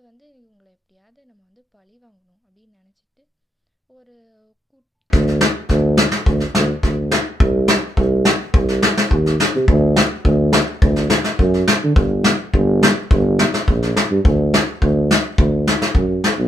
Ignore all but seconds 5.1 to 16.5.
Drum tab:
SD |ooo-o-oo-oo-o-o-|--o---o--ooo-oo-|--o---o--ooo-oo-|--o---o---oo-oo-|
BD |o---o---o---o---|o---o---o---o---|o---o---o---o---|o---o---o---o---|

SD |--o---o---oo--o-|
BD |o---o---o---o---|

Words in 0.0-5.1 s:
வந்து இவங்களை எப்படியாவது நம்ம வந்து பழி வாங்கணும் அப்படின்னு நினச்சிட்டு ஒரு குட்